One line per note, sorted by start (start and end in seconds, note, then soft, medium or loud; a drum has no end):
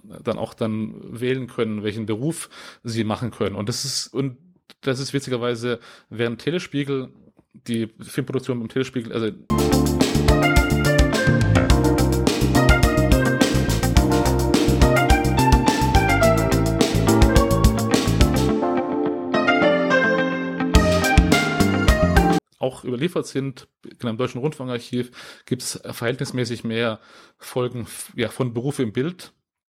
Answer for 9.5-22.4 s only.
9.50 9.68 D2 medium
9.50 9.57 C4 medium
9.50 9.58 D4 medium
9.50 9.58 F4 medium
9.50 9.58 A4 medium
9.57 10.09 C4 medium
9.57 10.09 D4 medium
9.57 10.10 F4 medium
9.57 10.10 A4 medium
9.57 snare soft
9.57 closed hi-hat medium
9.72 9.96 D2 medium
9.72 9.80 C4 medium
9.72 closed hi-hat medium
9.85 muted clean electric guitar stroke soft
9.85 closed hi-hat soft
10.00 muted clean electric guitar stroke soft
10.00 snare medium
10.14 10.27 D2 medium
10.14 closed hi-hat soft
10.28 10.52 D3 loud
10.28 10.37 A3 medium
10.28 11.11 C4 medium
10.28 11.11 D4 medium
10.28 11.11 F4 medium
10.28 11.11 A4 medium
10.28 10.43 D#5 medium
10.28 kick medium
10.28 closed hi-hat medium
10.42 10.51 C4 medium
10.42 10.86 F5 medium
10.42 closed hi-hat soft
10.56 10.65 D4 medium
10.56 kick medium
10.56 closed hi-hat medium
10.70 10.83 D2 medium
10.70 closed hi-hat soft
10.84 11.09 D3 medium
10.84 11.12 D5 medium
10.84 muted clean electric guitar stroke soft
10.84 closed hi-hat medium
10.98 11.07 C4 medium
10.98 kick medium
10.98 closed hi-hat soft
11.13 11.21 A3 medium
11.13 11.54 C5 medium
11.13 snare soft
11.27 11.40 A#2 medium
11.27 muted clean electric guitar stroke soft
11.27 high tom medium
11.41 11.56 A1 medium
11.41 mid tom medium
11.55 11.68 A#1 medium
11.55 11.64 C4 medium
11.55 floor tom medium
11.69 11.94 C2 loud
11.69 11.78 A#3 medium
11.69 11.80 D4 medium
11.69 11.80 D#4 medium
11.69 11.80 F4 medium
11.69 11.80 A#4 medium
11.69 kick loud
11.69 closed hi-hat medium
11.84 12.36 D4 medium
11.84 12.36 D#4 medium
11.84 12.36 F4 medium
11.84 12.36 A#4 medium
11.84 closed hi-hat soft
11.98 12.22 C2 medium
11.98 12.06 C4 medium
11.98 closed hi-hat medium
12.12 muted clean electric guitar stroke soft
12.12 closed hi-hat soft
12.27 muted clean electric guitar stroke soft
12.27 snare medium
12.41 12.53 C2 medium
12.41 closed hi-hat soft
12.54 12.79 C3 medium
12.54 12.63 A#3 medium
12.54 13.37 D4 medium
12.54 13.37 D#4 medium
12.54 13.38 F4 medium
12.54 13.38 A#4 medium
12.54 12.69 D#5 medium
12.54 closed hi-hat medium
12.69 12.78 C4 medium
12.69 12.74 F5 medium
12.69 kick medium
12.69 closed hi-hat medium
12.82 12.92 A#3 medium
12.82 13.13 D#5 medium
12.82 kick medium
12.82 closed hi-hat medium
12.97 13.09 C2 medium
12.97 closed hi-hat soft
13.11 13.35 C3 loud
13.11 13.64 C5 medium
13.11 muted clean electric guitar stroke soft
13.11 kick medium
13.11 closed hi-hat medium
13.25 13.34 A#3 medium
13.25 closed hi-hat soft
13.41 13.49 C4 medium
13.41 snare loud
13.54 13.66 C2 medium
13.54 muted clean electric guitar stroke soft
13.54 closed hi-hat soft
13.68 13.80 A1 medium
13.68 snare soft
13.68 closed hi-hat medium
13.82 13.94 A#1 medium
13.82 13.91 C4 medium
13.82 closed hi-hat medium
13.96 14.20 C2 loud
13.96 14.05 A#3 medium
13.96 14.06 D4 medium
13.96 14.07 D#4 medium
13.96 14.07 F4 medium
13.96 14.07 A#4 medium
13.96 kick loud
13.96 closed hi-hat medium
14.10 14.62 D4 medium
14.10 14.62 D#4 medium
14.10 14.62 F4 medium
14.10 14.63 A#4 medium
14.10 snare soft
14.10 closed hi-hat soft
14.25 14.49 C2 loud
14.25 14.34 C4 medium
14.25 closed hi-hat medium
14.39 muted clean electric guitar stroke soft
14.39 closed hi-hat soft
14.54 muted clean electric guitar stroke soft
14.54 snare loud
14.68 14.79 C2 medium
14.68 closed hi-hat soft
14.81 15.05 C3 medium
14.81 14.90 A#3 medium
14.81 15.64 D4 medium
14.81 15.64 D#4 medium
14.81 15.64 F4 medium
14.81 15.64 A#4 medium
14.81 14.95 D#5 medium
14.81 kick medium
14.81 closed hi-hat medium
14.96 15.04 C4 medium
14.96 15.01 F5 medium
14.96 closed hi-hat soft
15.09 15.18 A#3 medium
15.09 15.15 G5 medium
15.09 kick medium
15.09 closed hi-hat medium
15.24 15.36 C2 medium
15.24 closed hi-hat soft
15.37 15.62 C3 medium
15.37 15.65 A5 medium
15.37 muted clean electric guitar stroke soft
15.37 closed hi-hat medium
15.52 15.61 A#3 medium
15.52 kick medium
15.52 closed hi-hat soft
15.66 15.75 C4 medium
15.66 15.95 A5 medium
15.66 snare medium
15.81 15.93 C2 medium
15.81 muted clean electric guitar stroke soft
15.81 closed hi-hat soft
15.94 16.07 A1 medium
15.94 16.28 C#4 medium
15.94 16.28 E4 medium
15.94 16.29 G4 medium
15.94 16.29 A#4 medium
15.94 16.09 G5 medium
15.94 kick medium
15.94 closed hi-hat medium
16.08 16.21 G1 medium
16.08 16.17 C#4 medium
16.08 16.23 F5 medium
16.08 closed hi-hat soft
16.21 16.47 A1 loud
16.21 16.31 A#3 medium
16.21 17.31 E5 medium
16.21 closed hi-hat medium
16.36 16.88 C#4 medium
16.36 16.88 E4 medium
16.36 16.89 G4 medium
16.36 16.89 A#4 medium
16.36 closed hi-hat soft
16.51 16.75 A1 medium
16.51 16.60 C4 medium
16.51 closed hi-hat medium
16.66 muted clean electric guitar stroke soft
16.66 closed hi-hat soft
16.79 muted clean electric guitar stroke soft
16.79 snare loud
16.94 17.06 A1 medium
16.94 closed hi-hat soft
17.07 17.32 A2 loud
17.07 17.16 A#3 medium
17.07 17.90 C#4 medium
17.07 17.90 E4 medium
17.07 17.90 G4 medium
17.07 17.90 A#4 loud
17.07 closed hi-hat medium
17.21 17.30 C4 medium
17.21 kick medium
17.21 closed hi-hat soft
17.28 17.36 C5 medium
17.35 17.44 A#3 medium
17.35 18.16 C#5 medium
17.35 kick medium
17.35 closed hi-hat medium
17.50 17.62 A1 medium
17.50 closed hi-hat soft
17.64 17.88 A2 medium
17.64 muted clean electric guitar stroke soft
17.64 kick medium
17.64 closed hi-hat medium
17.78 17.86 A#3 medium
17.78 closed hi-hat soft
17.91 18.00 C4 medium
17.91 snare loud
18.06 18.19 A1 medium
18.06 muted clean electric guitar stroke soft
18.06 closed hi-hat soft
18.19 18.33 D2 medium
18.19 18.54 C4 medium
18.19 18.54 D4 medium
18.19 18.55 F4 medium
18.19 18.55 A4 loud
18.19 kick loud
18.19 closed hi-hat medium
18.34 18.47 C2 medium
18.34 18.43 C4 medium
18.34 snare soft
18.34 closed hi-hat medium
18.49 18.57 A3 medium
18.62 19.14 C4 medium
18.62 19.14 D4 medium
18.62 19.15 F4 medium
18.62 19.15 A4 medium
18.77 18.86 C4 medium
18.92 muted clean electric guitar stroke soft
19.06 muted clean electric guitar stroke soft
19.33 19.42 A3 medium
19.33 19.60 C4 medium
19.33 19.62 D4 medium
19.33 19.62 F4 medium
19.33 19.61 A4 medium
19.33 19.49 D#5 medium
19.47 19.57 C4 medium
19.47 19.62 F5 medium
19.61 20.52 F3 medium
19.61 19.70 A3 medium
19.61 20.52 C4 medium
19.61 20.53 D#4 medium
19.61 20.52 G4 medium
19.61 20.53 A4 medium
19.61 19.91 D5 medium
19.90 20.43 C5 loud
19.90 muted clean electric guitar stroke soft
20.04 20.12 A3 medium
20.18 20.27 C4 medium
20.32 muted clean electric guitar stroke soft
20.60 20.69 C4 medium
20.74 20.99 F2 loud
20.74 22.39 D#3 medium
20.74 20.83 A3 medium
20.74 22.39 A3 medium
20.74 21.57 D4 medium
20.74 21.57 D#4 medium
20.74 22.39 F4 medium
20.74 21.58 G4 medium
20.74 21.58 A4 medium
20.74 21.01 D#5 medium
20.74 kick loud
20.74 crash medium
20.90 snare soft
21.02 21.11 C4 medium
21.02 21.10 G5 medium
21.02 closed hi-hat medium
21.17 21.30 F2 medium
21.17 muted clean electric guitar stroke soft
21.17 kick medium
21.31 21.90 F5 medium
21.31 muted clean electric guitar stroke soft
21.31 snare loud
21.31 closed hi-hat medium
21.60 21.84 G2 medium
21.60 21.68 A3 medium
21.60 closed hi-hat medium
21.74 21.82 C4 medium
21.87 21.97 A3 medium
21.87 22.14 D#5 medium
21.87 kick medium
21.87 closed hi-hat medium
22.02 22.14 F2 medium
22.15 22.39 F3 medium
22.15 22.39 D4 medium
22.15 22.39 D#4 medium
22.15 22.39 G4 medium
22.15 22.39 A4 medium
22.15 muted clean electric guitar stroke soft
22.15 kick medium
22.15 closed hi-hat medium
22.30 22.39 A3 medium
22.30 snare soft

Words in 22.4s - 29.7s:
auch überliefert sind, genau im Deutschen Rundfunkarchiv gibt es verhältnismäßig mehr Folgen ja, von Berufe im Bild